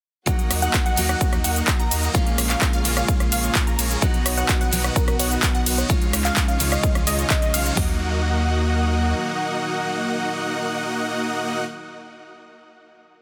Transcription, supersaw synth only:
0.27 A#3 D#4 F#4 D#5 F#5
0.62 A#3 D#4 F#4 D#5 F#5
0.86 A#3 D#4 F#4 D#5 F#5
1.09 A#3 D#4 F#4 D#5 F#5
1.44 A#3 D#4 F#4 D#5 F#5
1.80 A#3 D#4 F#4 D#5 A#5
2.15 A#3 F4 G#4 C#5 F5
2.50 A#3 F4 G#4 C#5 F5
2.73 A#3 F4 G#4 C#5 F5
2.97 A#3 F4 G#4 C#5 F5
3.32 A#3 F4 G#4 C#5 F5
3.67 A#3 F4 G#4 C#5 A#5
4.02 B3 D#4 F#4 D#5 F#5
4.37 B3 D#4 F#4 D#5 F#5
4.61 B3 D#4 F#4 D#5 F#5
4.84 B3 D#4 F#4 D#5 F#5
5.19 B3 D#4 F#4 D#5 F#5
5.54 B3 D#4 F#4 D#5 F#5
5.90 G#3 D#4 F4 C#5 F5
6.25 G#3 D#4 F4 C#5 F5
6.48 G#3 D#4 F4 C#5 F5
6.72 G#3 D#4 F4 C#5 F5
7.07 G#3 D#4 F4 C#5 D#5
7.42 G#3 D#4 F4 C#5 D#5
7.54 G#3 D#4 F4 C#5 F5
7.77 A#3 D#4 F#4 D#5 F#5

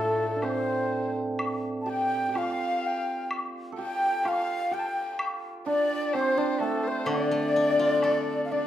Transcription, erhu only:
Already playing: A4
0.42 C5
1.89 G5
2.37 F5
3.79 G5
4.26 F5
4.72 G5
4.79 A5
4.86 G5
5.68 D5
6.13 C5
6.60 A4
6.83 C5
7.08 D5
8.51 D5

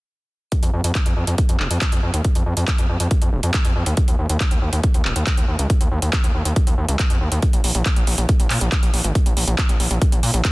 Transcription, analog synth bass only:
0.63 F2
0.74 F2
0.84 F2
1.06 F2
1.17 F2
1.27 F2
1.49 F2
1.60 F1
1.71 F2
1.92 F2
2.03 F2
2.14 D#2
2.35 F2
2.46 F2
2.57 F2
2.79 F2
2.89 F2
3.00 F2
3.22 F2
3.33 F1
3.43 F2
3.65 F2
3.76 F2
3.87 D#2
4.08 D#2
4.19 D#2
4.30 D#2
4.51 D#2
4.62 D#2
4.73 D#2
4.94 D#2
5.05 D#1
5.16 D#2
5.38 D#2
5.48 D#2
5.59 C#2
5.81 D#2
5.92 D#2
6.02 D#2
6.24 D#2
6.35 D#2
6.45 D#2
6.67 D#2
6.78 D#2
6.89 C#2
7.10 F2
7.21 D#2
7.32 D#2
7.53 A#1
7.64 A#1
7.75 A#1
7.97 A#1
8.07 A#1
8.18 A#1
8.40 A#1
8.51 A#2
8.61 A#1
8.83 A#1
8.94 A#1
9.04 G#1
9.26 A#1
9.37 A#1
9.47 A#1
9.69 A#1
9.80 A#1
9.91 A#1
10.12 A#1
10.23 A#2
10.34 A#1

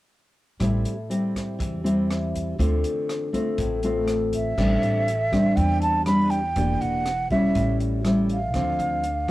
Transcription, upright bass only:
0.60 A1
1.60 E2
2.59 D2
3.58 A1
4.58 A1
4.82 A1
5.57 E2
6.56 E1
6.81 E1
7.55 A1
8.54 D2
8.79 D2

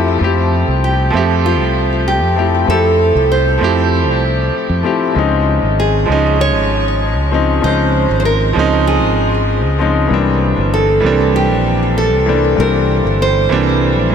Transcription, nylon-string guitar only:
0.84 G4
1.46 F4
2.08 G4
2.70 A4
3.32 C5
5.80 G#4
6.41 C#5
7.64 C5
8.20 C5
8.25 A#4
8.87 G#4
10.74 A4
11.36 G4
11.98 A4
12.60 A#4
13.22 C5

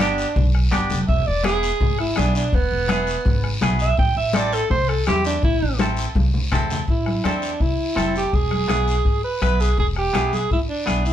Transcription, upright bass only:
Already playing: G1
0.36 B1
0.72 G1
0.91 F1
1.09 E1
1.28 E1
1.80 G#1
2.17 B1
2.53 E1
2.72 E1
3.26 G#1
3.62 B1
3.99 A1
4.16 A1
4.71 C2
5.07 E2
5.43 A1
5.62 A1
6.15 C2
6.52 E2
6.88 A1
7.24 E2
7.60 C2
7.96 F1
8.33 E1
8.69 B1
9.05 G#1
9.42 B1
9.78 E1
10.13 B1
10.51 G#1
10.87 B1

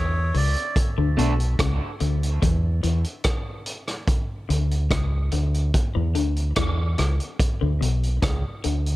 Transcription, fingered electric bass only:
Already playing: E2
0.35 C#2
0.98 D2
1.18 B1
1.60 C#2
2.01 D2
2.43 E2
2.84 E2
4.50 D2
4.91 C#2
5.33 D2
5.96 E2
6.16 D2
6.57 E2
6.99 C#2
7.62 D2
7.82 B1
8.23 C#2
8.65 D2

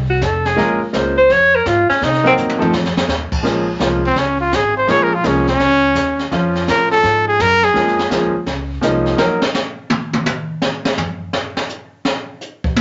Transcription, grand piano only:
0.56 G#3 A#3 C#4 F4 A#4
0.93 G#3 A#3 C#4 F4 C5
2.24 F#3 A#3 C4 D#4 A#4
2.58 F3 A3 C4 D#4 A4
3.43 F3 G#3 A#3 C#4 G#4
3.79 F3 G#3 A#3 C#4 F4
4.88 F3 G#3 A#3 C#4 G#4
5.23 F3 G#3 A#3 C#4 G#4
6.31 F3 C#4 F4
7.74 F3 G#3 A#3 C#4 G#4
8.10 F3 G#3 A#3 C#4 G#4
8.81 F3 G#3 A#3 C#4 D#4
9.17 F#3 A#3 C#4 D#4 A#4

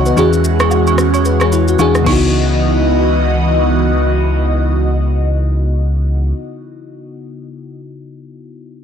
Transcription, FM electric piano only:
Already playing: B3 D#4 E4 F#4 C#5 D#5
0.06 B4
0.16 E3 C#4 F#4 G#4
1.14 C#5
1.26 B4
1.42 G#4
1.53 E4
1.69 F#4
1.79 E3 D4 F#4 G#4
2.02 C#3 B3
2.07 D#4 E4
2.12 F#4

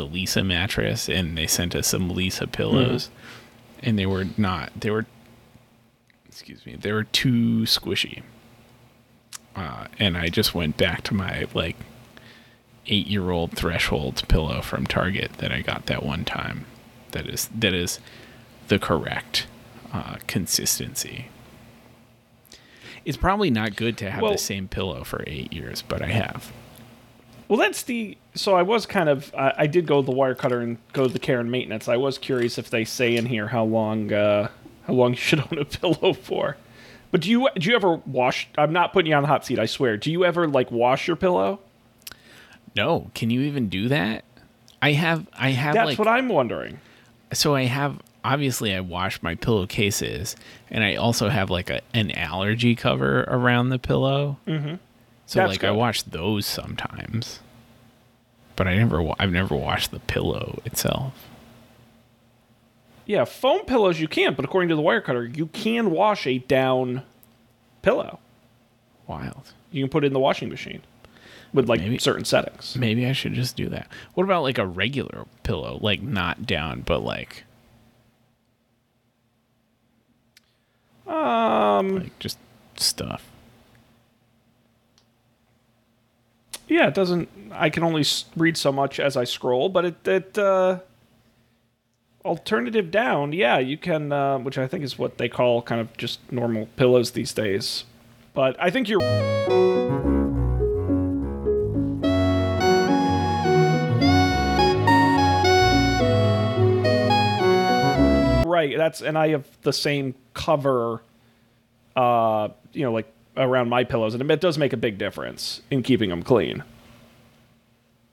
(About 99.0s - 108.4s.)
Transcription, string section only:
102.03 E3 A#3 F#4
104.02 D#3 C#4
105.99 B2 G#3
107.96 C#3 B3 E4

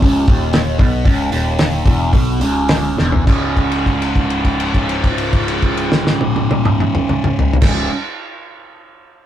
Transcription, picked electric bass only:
0.02 C#1
0.28 D#1
0.79 B1
1.06 C#1
1.32 D#1
1.86 E1
2.13 B1
2.39 C#1
2.97 E1
3.27 C#1
7.62 C#1

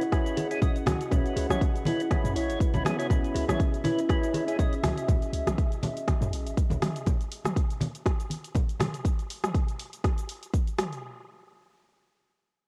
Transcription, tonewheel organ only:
0.13 C#4 E4 B4
0.51 C#4 E4 G#4
0.62 C#4 E4 D#5
1.12 C#4 E4 B4
1.50 C#4 E4 C#5
1.86 C#4 E4 B4
2.11 C#4 E4 B4
2.36 C#4 E4 C#5
2.74 C#4 E4 B4
2.85 C#4 E4 G#4
2.99 C#4 E4 C#5
3.10 C#4 E4 B4
3.49 C#4 E4 C#5
3.84 C#4 E4 B4
4.09 C#4 E4 B4
4.48 C#4 E4 G#4
4.59 C#4 E4 D#5

